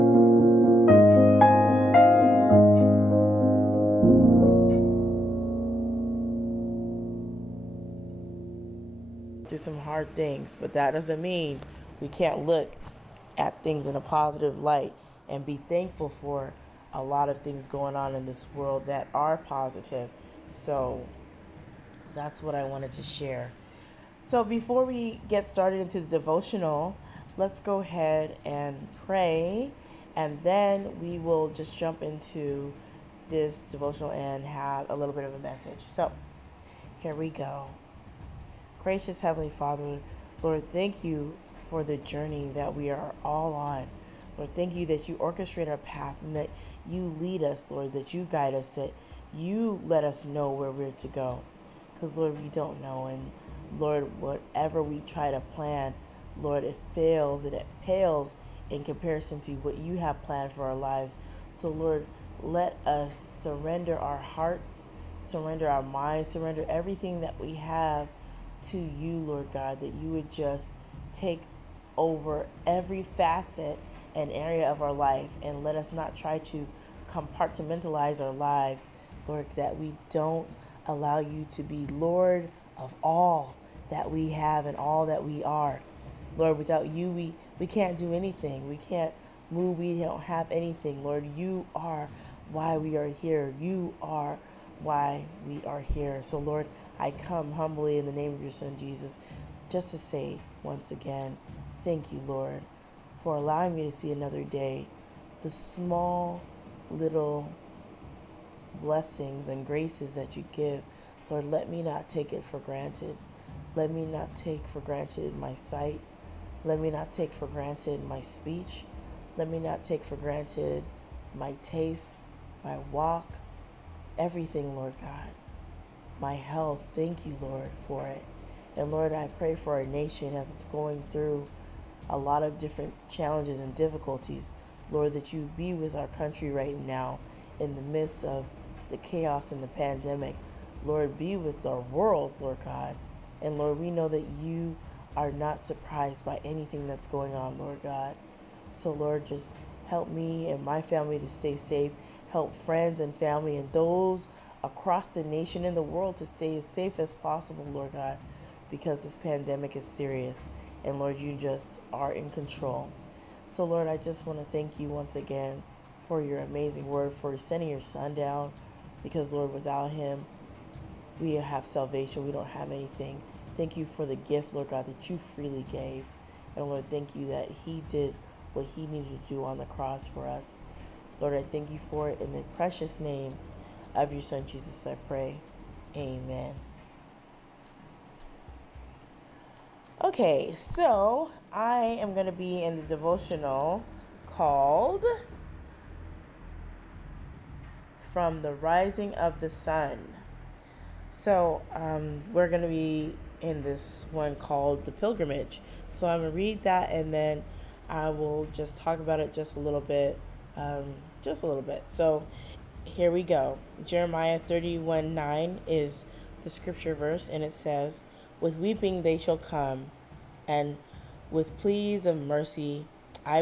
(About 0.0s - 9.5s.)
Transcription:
0, 0, Header, 1, 2, 480
1, 0, Start_track
1, 0, Key_signature, -5, "minor"
1, 0, Tempo, 516351
1, 831, Time_signature, 3, 2, 24, 8
1, 1805, Tempo, 570342
1, 2765, Tempo, 628272
1, 3245, Tempo, 684932
1, 5645, Tempo, 669643
1, 7306, End_track
2, 0, Start_track
2, 0, Title_t, "Upright piano"
2, 0, Program_c, 0, 0
2, 0, Control_c, 0, 64, 127
2, 0, Note_on_c, 0, 46, 42
2, 0, Note_on_c, 0, 58, 34
2, 0, Note_on_c, 0, 61, 35
2, 0, Note_on_c, 0, 65, 41
2, 0, Note_on_c, 0, 72, 54
2, 105, Note_off_c, 0, 61, 0
2, 109, Note_off_c, 0, 65, 0
2, 130, Note_on_c, 0, 65, 40
2, 132, Note_off_c, 0, 58, 0
2, 132, Note_on_c, 0, 58, 36
2, 338, Note_off_c, 0, 65, 0
2, 339, Note_off_c, 0, 58, 0
2, 366, Note_on_c, 0, 65, 35
2, 367, Note_on_c, 0, 61, 31
2, 574, Note_off_c, 0, 65, 0
2, 575, Note_off_c, 0, 61, 0
2, 586, Note_on_c, 0, 58, 34
2, 591, Note_on_c, 0, 65, 37
2, 595, Note_off_c, 0, 72, 0
2, 802, Note_off_c, 0, 46, 0
2, 803, Note_off_c, 0, 58, 0
2, 806, Note_off_c, 0, 65, 0
2, 817, Note_on_c, 0, 75, 70
2, 829, Note_on_c, 0, 44, 51
2, 850, Control_c, 0, 64, 0
2, 995, Control_c, 0, 64, 127
2, 1077, Note_on_c, 0, 60, 40
2, 1081, Note_on_c, 0, 72, 42
2, 1291, Note_off_c, 0, 60, 0
2, 1294, Note_off_c, 0, 72, 0
2, 1305, Note_off_c, 0, 75, 0
2, 1312, Note_on_c, 0, 80, 69
2, 1319, Note_on_c, 0, 63, 36
2, 1326, Note_on_c, 0, 72, 39
2, 1536, Note_off_c, 0, 63, 0
2, 1540, Note_off_c, 0, 72, 0
2, 1559, Note_on_c, 0, 60, 38
2, 1571, Note_on_c, 0, 72, 41
2, 1781, Note_off_c, 0, 60, 0
2, 1787, Note_off_c, 0, 72, 0
2, 1803, Note_on_c, 0, 77, 70
2, 1804, Note_off_c, 0, 80, 0
2, 1814, Note_on_c, 0, 63, 35
2, 1817, Note_on_c, 0, 72, 37
2, 2016, Note_off_c, 0, 63, 0
2, 2018, Note_off_c, 0, 72, 0
2, 2036, Note_on_c, 0, 60, 29
2, 2038, Note_on_c, 0, 72, 36
2, 2237, Note_off_c, 0, 44, 0
2, 2249, Note_off_c, 0, 60, 0
2, 2250, Note_off_c, 0, 72, 0
2, 2271, Note_off_c, 0, 77, 0
2, 2271, Note_on_c, 0, 75, 46
2, 2282, Note_on_c, 0, 44, 46
2, 2290, Control_c, 0, 64, 0
2, 2469, Control_c, 0, 64, 127
2, 2528, Note_on_c, 0, 60, 33
2, 2532, Note_on_c, 0, 72, 34
2, 2747, Note_off_c, 0, 60, 0
2, 2749, Note_off_c, 0, 72, 0
2, 2782, Note_on_c, 0, 63, 33
2, 2784, Note_on_c, 0, 72, 38
2, 2985, Note_off_c, 0, 63, 0
2, 2986, Note_off_c, 0, 72, 0
2, 3018, Note_on_c, 0, 60, 29
2, 3019, Note_on_c, 0, 72, 30
2, 3231, Note_off_c, 0, 60, 0
2, 3231, Note_off_c, 0, 72, 0
2, 3264, Note_on_c, 0, 63, 27
2, 3265, Note_on_c, 0, 72, 29
2, 3464, Note_on_c, 0, 34, 37
2, 3473, Note_off_c, 0, 63, 0
2, 3474, Note_off_c, 0, 72, 0
2, 3487, Note_off_c, 0, 75, 0
2, 3501, Note_on_c, 0, 60, 27
2, 3506, Note_on_c, 0, 72, 29
2, 3508, Note_on_c, 0, 41, 32
2, 3561, Note_on_c, 0, 53, 30
2, 3609, Note_on_c, 0, 58, 31
2, 3655, Note_on_c, 0, 65, 30
2, 3705, Note_on_c, 0, 70, 29
2, 3710, Note_off_c, 0, 44, 0
2, 3717, Note_off_c, 0, 60, 0
2, 3720, Note_off_c, 0, 72, 0
2, 3744, Note_on_c, 0, 73, 36
2, 3753, Control_c, 0, 64, 0
2, 3921, Control_c, 0, 64, 127
2, 6115, Note_off_c, 0, 34, 0
2, 6160, Note_off_c, 0, 41, 0
2, 6214, Note_off_c, 0, 53, 0
2, 6264, Note_off_c, 0, 58, 0
2, 6311, Note_off_c, 0, 65, 0
2, 6362, Note_off_c, 0, 70, 0
2, 6402, Note_off_c, 0, 73, 0
2, 7306, End_track
0, 0, End_of_file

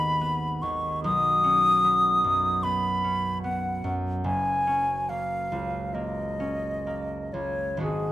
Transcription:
0, 0, Header, 1, 3, 480
1, 0, Start_track
1, 0, Tempo, 805369
1, 621, Time_signature, 4, 2, 24, 8
1, 2530, Tempo, 841515
1, 3010, Tempo, 852273
1, 3490, Tempo, 944882
1, 4595, End_track
2, 0, Start_track
2, 0, Title_t, "Flute"
2, 0, Program_c, 0, 73
2, 0, Note_on_c, 0, 83, 79
2, 370, Note_on_c, 0, 85, 63
2, 379, Note_off_c, 0, 83, 0
2, 615, Note_off_c, 0, 85, 0
2, 619, Note_on_c, 0, 87, 89
2, 1569, Note_on_c, 0, 83, 70
2, 1578, Note_off_c, 0, 87, 0
2, 2039, Note_off_c, 0, 83, 0
2, 2042, Note_on_c, 0, 78, 58
2, 2356, Note_off_c, 0, 78, 0
2, 2530, Note_on_c, 0, 80, 75
2, 3013, Note_on_c, 0, 77, 58
2, 3022, Note_off_c, 0, 80, 0
2, 3491, Note_on_c, 0, 75, 53
2, 3499, Note_off_c, 0, 77, 0
2, 4198, Note_on_c, 0, 73, 52
2, 4206, Note_off_c, 0, 75, 0
2, 4444, Note_off_c, 0, 73, 0
2, 4447, Note_on_c, 0, 68, 54
2, 4595, Note_off_c, 0, 68, 0
2, 4595, End_track
3, 0, Start_track
3, 0, Title_t, "Harp"
3, 0, Program_c, 1, 46
3, 0, Note_on_c, 1, 32, 43
3, 0, Note_on_c, 1, 39, 38
3, 0, Note_on_c, 1, 59, 40
3, 0, Note_on_c, 1, 63, 37
3, 119, Note_off_c, 1, 59, 0
3, 126, Note_on_c, 1, 59, 36
3, 366, Note_off_c, 1, 39, 0
3, 373, Note_on_c, 1, 39, 37
3, 620, Note_on_c, 1, 35, 46
3, 640, Note_off_c, 1, 39, 0
3, 642, Note_off_c, 1, 32, 0
3, 858, Note_on_c, 1, 61, 38
3, 1092, Note_off_c, 1, 59, 0
3, 1099, Note_on_c, 1, 59, 37
3, 1336, Note_on_c, 1, 42, 37
3, 1568, Note_off_c, 1, 59, 0
3, 1575, Note_on_c, 1, 59, 37
3, 1805, Note_off_c, 1, 61, 0
3, 1812, Note_on_c, 1, 61, 38
3, 2044, Note_off_c, 1, 59, 0
3, 2051, Note_on_c, 1, 59, 38
3, 2208, Note_off_c, 1, 63, 0
3, 2282, Note_off_c, 1, 42, 0
3, 2289, Note_on_c, 1, 42, 33
3, 2528, Note_on_c, 1, 30, 41
3, 2548, Note_off_c, 1, 35, 0
3, 2549, Note_off_c, 1, 42, 0
3, 2549, Note_off_c, 1, 59, 0
3, 2766, Note_off_c, 1, 61, 0
3, 2773, Note_on_c, 1, 61, 41
3, 3017, Note_on_c, 1, 58, 37
3, 3253, Note_on_c, 1, 37, 34
3, 3487, Note_off_c, 1, 58, 0
3, 3493, Note_on_c, 1, 58, 35
3, 3717, Note_off_c, 1, 61, 0
3, 3723, Note_on_c, 1, 61, 33
3, 3956, Note_off_c, 1, 58, 0
3, 3962, Note_on_c, 1, 58, 32
3, 4194, Note_off_c, 1, 37, 0
3, 4200, Note_on_c, 1, 37, 33
3, 4421, Note_on_c, 1, 32, 38
3, 4425, Note_on_c, 1, 56, 27
3, 4428, Note_on_c, 1, 59, 27
3, 4436, Note_on_c, 1, 66, 30
3, 4439, Note_on_c, 1, 68, 28
3, 4464, Note_off_c, 1, 30, 0
3, 4465, Note_off_c, 1, 37, 0
3, 4467, Note_off_c, 1, 58, 0
3, 4467, Note_off_c, 1, 61, 0
3, 4595, Note_off_c, 1, 32, 0
3, 4595, Note_off_c, 1, 56, 0
3, 4595, Note_off_c, 1, 59, 0
3, 4595, Note_off_c, 1, 66, 0
3, 4595, Note_off_c, 1, 68, 0
3, 4595, End_track
0, 0, End_of_file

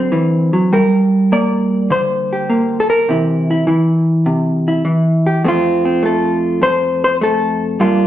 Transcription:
0, 0, Header, 1, 2, 480
1, 0, Start_track
1, 0, Key_signature, -1, "major"
1, 0, Tempo, 589391
1, 583, Time_signature, 4, 2, 24, 8
1, 6571, End_track
2, 0, Start_track
2, 0, Title_t, "Hollow-body jazz guitar"
2, 0, Program_c, 0, 26
2, 0, Note_on_c, 0, 50, 72
2, 0, Note_on_c, 0, 54, 45
2, 0, Note_on_c, 0, 60, 44
2, 94, Note_off_c, 0, 54, 0
2, 97, Note_on_c, 0, 52, 54
2, 430, Note_off_c, 0, 52, 0
2, 433, Note_on_c, 0, 54, 51
2, 565, Note_off_c, 0, 50, 0
2, 567, Note_off_c, 0, 60, 0
2, 583, Note_off_c, 0, 54, 0
2, 591, Note_on_c, 0, 55, 63
2, 598, Note_on_c, 0, 70, 66
2, 1076, Note_on_c, 0, 58, 54
2, 1082, Note_on_c, 0, 74, 69
2, 1549, Note_off_c, 0, 70, 0
2, 1550, Note_on_c, 0, 50, 59
2, 1552, Note_off_c, 0, 74, 0
2, 1562, Note_on_c, 0, 72, 77
2, 1894, Note_on_c, 0, 67, 40
2, 2023, Note_off_c, 0, 58, 0
2, 2033, Note_on_c, 0, 58, 51
2, 2277, Note_off_c, 0, 67, 0
2, 2280, Note_on_c, 0, 69, 73
2, 2356, Note_off_c, 0, 69, 0
2, 2359, Note_on_c, 0, 70, 90
2, 2490, Note_off_c, 0, 50, 0
2, 2491, Note_off_c, 0, 55, 0
2, 2491, Note_off_c, 0, 58, 0
2, 2513, Note_off_c, 0, 72, 0
2, 2514, Note_on_c, 0, 48, 61
2, 2525, Note_on_c, 0, 52, 47
2, 2531, Note_on_c, 0, 64, 42
2, 2852, Note_off_c, 0, 64, 0
2, 2855, Note_on_c, 0, 64, 44
2, 2986, Note_off_c, 0, 52, 0
2, 2989, Note_off_c, 0, 48, 0
2, 2989, Note_on_c, 0, 52, 59
2, 2993, Note_off_c, 0, 64, 0
2, 2996, Note_on_c, 0, 64, 43
2, 3470, Note_on_c, 0, 48, 65
2, 3801, Note_off_c, 0, 64, 0
2, 3810, Note_on_c, 0, 64, 42
2, 3939, Note_off_c, 0, 52, 0
2, 3947, Note_off_c, 0, 48, 0
2, 3949, Note_on_c, 0, 52, 56
2, 4278, Note_off_c, 0, 70, 0
2, 4288, Note_on_c, 0, 67, 38
2, 4409, Note_off_c, 0, 52, 0
2, 4413, Note_off_c, 0, 67, 0
2, 4414, Note_off_c, 0, 64, 0
2, 4434, Note_on_c, 0, 41, 71
2, 4438, Note_on_c, 0, 57, 43
2, 4444, Note_on_c, 0, 60, 47
2, 4466, Note_on_c, 0, 65, 86
2, 4756, Note_off_c, 0, 60, 0
2, 4766, Note_on_c, 0, 60, 48
2, 4898, Note_off_c, 0, 57, 0
2, 4908, Note_on_c, 0, 57, 63
2, 4910, Note_off_c, 0, 60, 0
2, 4931, Note_on_c, 0, 69, 79
2, 5378, Note_off_c, 0, 41, 0
2, 5387, Note_on_c, 0, 41, 61
2, 5395, Note_off_c, 0, 65, 0
2, 5398, Note_on_c, 0, 72, 109
2, 5722, Note_off_c, 0, 72, 0
2, 5736, Note_on_c, 0, 72, 108
2, 5819, Note_off_c, 0, 72, 0
2, 5865, Note_off_c, 0, 57, 0
2, 5875, Note_on_c, 0, 57, 63
2, 5877, Note_off_c, 0, 69, 0
2, 5892, Note_on_c, 0, 69, 82
2, 6331, Note_off_c, 0, 57, 0
2, 6345, Note_off_c, 0, 41, 0
2, 6351, Note_on_c, 0, 43, 63
2, 6355, Note_on_c, 0, 55, 46
2, 6357, Note_off_c, 0, 69, 0
2, 6359, Note_on_c, 0, 65, 65
2, 6360, Note_on_c, 0, 58, 44
2, 6368, Note_on_c, 0, 62, 43
2, 6571, Note_off_c, 0, 43, 0
2, 6571, Note_off_c, 0, 55, 0
2, 6571, Note_off_c, 0, 58, 0
2, 6571, Note_off_c, 0, 62, 0
2, 6571, Note_off_c, 0, 65, 0
2, 6571, End_track
0, 0, End_of_file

